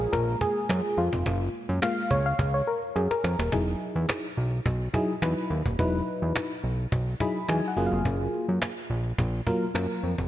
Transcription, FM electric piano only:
0.00 1.78 G#3 medium
0.00 1.79 A#3 medium
0.00 0.97 F4 medium
0.00 0.14 G#4 medium
0.13 0.39 A#4 loud
0.41 1.00 G#4 medium
0.98 1.50 F4 medium
1.82 2.21 G#3 medium
1.82 2.21 A#3 medium
1.82 2.21 F4 medium
1.82 2.12 F5 loud
2.11 2.26 C#5 loud
2.26 2.55 F5 loud
2.54 2.68 C#5 medium
2.67 2.80 A#4 medium
2.96 3.11 G#4 medium
3.11 3.50 A#4 medium
3.52 4.25 F#3 medium
3.52 4.25 D#4 medium
3.52 4.26 E4 medium
3.52 4.26 G#4 medium
4.94 5.12 F#3 medium
4.94 5.13 D#4 medium
4.94 5.13 E4 medium
4.94 5.13 G#4 loud
5.22 5.59 F#3 medium
5.22 5.59 D#4 medium
5.22 5.59 E4 medium
5.22 5.59 B4 medium
5.79 6.52 F#3 medium
5.79 6.52 D#4 medium
5.79 6.52 E4 medium
5.79 6.52 B4 loud
7.20 7.39 F#3 medium
7.20 7.39 D#4 medium
7.20 7.39 E4 medium
7.20 7.40 G#4 loud
7.20 7.47 B5 medium
7.48 7.75 F#3 medium
7.48 7.77 D#4 medium
7.48 7.77 E4 medium
7.48 7.76 G#4 medium
7.48 7.66 G#5 medium
7.68 7.85 F#5 medium
7.77 8.68 F#3 loud
7.77 8.68 A#3 medium
7.77 8.68 F4 medium
7.77 8.68 G#4 loud
7.86 8.04 F5 medium
9.47 9.65 F#3 medium
9.47 9.65 A#3 medium
9.47 9.66 F4 medium
9.47 9.66 A#4 loud
9.74 10.11 F#3 medium
9.74 10.12 A#3 medium
9.74 10.12 F4 medium
9.74 10.12 A#4 medium

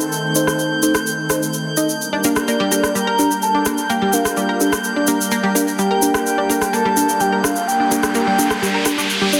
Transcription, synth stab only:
0.35 0.80 D#4 medium
0.35 0.80 A4 medium
0.35 0.80 C5 loud
0.83 0.93 D#4 medium
0.83 0.93 A4 medium
0.83 0.93 C5 medium
1.30 1.41 D#4 medium
1.30 1.41 A4 medium
1.30 1.41 C5 medium
1.77 1.88 D#4 loud
1.77 1.88 A4 medium
1.77 1.88 D#5 loud
2.24 2.69 D4 medium
2.24 2.69 G4 medium
2.24 2.69 A#4 loud
2.72 2.82 D4 medium
2.72 2.82 G4 medium
2.72 2.82 A4 medium
3.19 3.30 D4 medium
3.19 3.30 G4 medium
3.19 3.30 A#4 loud
3.66 3.77 D4 medium
3.66 3.77 G4 medium
3.66 3.77 A#4 medium
4.13 4.58 D4 medium
4.13 4.58 G4 medium
4.13 4.58 A#4 loud
4.61 4.71 D4 medium
4.61 4.71 G4 medium
4.61 4.71 A4 medium
5.08 5.19 D4 loud
5.08 5.19 G4 medium
5.08 5.19 A#4 loud
5.55 5.66 D4 medium
5.55 5.66 G4 medium
5.55 5.66 A#4 loud
6.02 6.47 D4 medium
6.02 6.47 G4 medium
6.02 6.47 A#4 loud
6.50 6.60 D4 medium
6.50 6.60 G4 medium
6.50 6.60 A4 medium
6.97 7.08 D4 medium
6.97 7.08 G4 medium
6.97 7.08 A#4 loud
7.44 7.55 D4 medium
7.44 7.55 G4 medium
7.44 7.55 A#4 loud
7.91 8.36 D4 medium
7.91 8.36 G4 medium
7.91 8.36 A#4 loud
8.38 8.49 D4 medium
8.38 8.49 G4 medium
8.38 8.49 A4 medium
8.86 8.97 D4 medium
8.86 8.97 G4 medium
8.86 8.97 A#4 medium
9.33 9.39 D4 loud
9.33 9.39 G4 medium
9.33 9.39 D5 loud

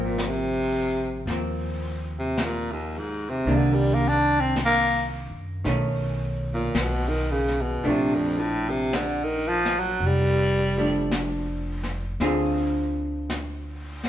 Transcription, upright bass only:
0.00 1.24 G#1 medium
1.26 3.42 D#2 medium
3.45 5.26 C2 medium
5.30 5.62 F#2 medium
5.64 6.70 B1 medium
6.74 7.79 B1 medium
7.84 9.97 A#1 medium
10.00 12.15 F1 medium
12.20 14.09 D2 medium

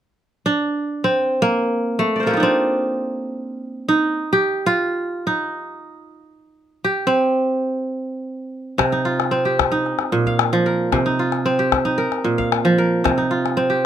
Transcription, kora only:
0.46 2.14 D4 medium
1.04 2.42 C4 medium
1.42 2.05 A#3 medium
1.99 2.29 A3 medium
2.16 2.43 D5 soft
2.20 3.50 A#4 soft
2.20 3.38 C5 soft
2.26 4.20 A#3 medium
2.26 3.58 A4 soft
2.31 3.85 F4 soft
2.31 3.72 G4 soft
2.37 3.94 D4 medium
2.37 3.88 D#4 soft
2.43 4.23 C4 medium
3.88 5.26 D#4 medium
4.33 5.74 G4 medium
4.66 6.18 F4 medium
5.27 6.89 D#4 medium
6.84 8.26 G4 medium
7.07 8.87 C4 medium
8.78 9.91 C3 medium
8.92 9.71 D#4 medium
9.05 10.56 F4 medium
9.31 11.11 C4 medium
9.45 10.86 G4 medium
9.72 11.05 D#4 medium
10.12 10.97 A#2 medium
10.27 11.27 F5 medium
10.53 10.97 F3 medium
10.66 11.93 A#4 medium
10.92 12.03 C3 medium
11.06 11.85 D#4 medium
11.19 12.71 F4 medium
11.46 13.26 C4 medium
11.59 13.00 G4 medium
11.85 13.17 D#4 medium
11.98 12.78 A#4 medium
12.24 13.10 A#2 medium
12.38 13.38 F5 medium
12.65 13.10 F3 medium
12.78 13.85 A#4 medium
13.04 13.85 C3 medium
13.18 13.85 D#4 medium
13.31 13.85 F4 medium
13.57 13.85 C4 medium
13.70 13.85 G4 medium

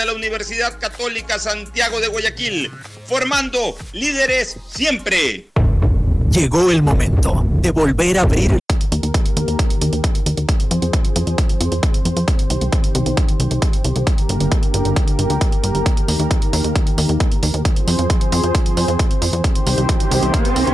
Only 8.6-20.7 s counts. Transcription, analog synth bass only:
8.92 9.01 D#2 medium
9.03 9.12 D#2 medium
9.37 9.45 D#2 medium
9.48 9.57 D#2 medium
9.81 9.90 D#2 medium
9.93 10.01 D#2 medium
10.26 10.35 D#2 medium
10.37 10.46 D#2 medium
10.71 10.80 F2 medium
10.82 10.91 F2 medium
11.16 11.25 F2 medium
11.27 11.36 F2 medium
11.60 11.69 F2 medium
11.72 11.81 F2 medium
12.05 12.14 F2 medium
12.16 12.25 F2 medium
12.50 12.59 C2 medium
12.61 12.70 C2 medium
12.95 13.04 C2 medium
13.06 13.15 C2 medium
13.40 13.48 C2 medium
13.51 13.60 C2 medium
13.84 13.93 C2 medium
13.96 14.05 C2 medium
14.29 14.38 G1 medium
14.40 14.49 G1 medium
14.74 14.83 G1 medium
14.85 14.94 G1 medium
15.19 15.28 G1 medium
15.30 15.39 D2 medium
15.63 15.72 G1 medium
15.75 15.84 G1 medium
16.08 16.17 D#2 medium
16.19 16.28 D#2 medium
16.53 16.62 D#2 medium
16.64 16.73 D#2 medium
16.98 17.07 D#2 medium
17.09 17.18 D#2 medium
17.43 17.52 D#2 medium
17.54 17.63 D#2 medium
17.87 17.96 F2 medium
17.99 18.08 F2 medium
18.32 18.41 F2 loud
18.43 18.52 F2 medium
18.77 18.86 F2 medium
18.88 18.97 F2 medium
19.22 19.31 F2 medium
19.33 19.42 F2 medium
19.66 19.75 C2 medium
19.78 19.87 C2 medium
20.11 20.20 C2 medium
20.23 20.31 C2 medium
20.56 20.65 C2 medium
20.67 20.73 C2 medium

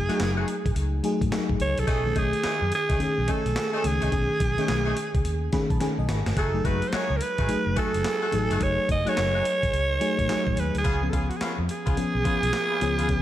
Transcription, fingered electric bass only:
0.20 0.43 F#1 medium
0.66 0.74 A1 medium
0.76 0.99 C#2 loud
1.21 1.30 A1 medium
1.50 1.58 A1 medium
1.60 1.75 C#2 medium
1.78 1.87 C2 medium
1.88 2.11 B1 loud
2.16 2.31 B1 medium
2.45 muted fingered electric bass stroke soft
2.62 2.70 F#2 medium
2.90 2.98 C#2 medium
3.18 3.27 B1 medium
3.46 3.55 B1 medium
3.84 3.99 C#2 medium
4.03 4.11 C2 loud
4.13 4.27 B1 loud
4.40 4.55 B1 medium
4.69 4.92 B1 medium
5.15 5.23 C#2 medium
5.25 5.48 D#2 medium
5.70 5.79 B1 medium
5.98 6.07 B1 medium
6.09 6.23 G#1 medium
6.26 6.35 G1 medium
6.37 6.60 F#1 loud
6.65 6.79 F#1 medium
6.93 muted fingered electric bass stroke soft
7.10 7.19 C#2 medium
7.39 7.47 A1 medium
7.66 7.75 F#1 medium
7.95 8.03 F#1 medium
8.33 8.48 A1 medium
8.51 8.60 G1 medium
8.89 9.04 F#1 medium
9.18 9.41 F#1 medium
9.63 9.72 A1 medium
9.73 9.97 C#2 loud
10.19 10.27 A1 medium
10.47 10.56 A1 medium
10.57 10.72 D#2 loud
10.75 10.83 D2 medium
10.85 11.09 C#2 loud
11.13 11.28 C#2 medium
11.41 muted fingered electric bass stroke soft
11.58 11.67 F2 medium
11.87 11.96 C#2 medium
12.15 12.24 B1 medium
12.43 12.52 B1 medium
12.82 12.96 C#2 medium
12.99 13.08 D2 medium
13.09 13.22 C#2 loud

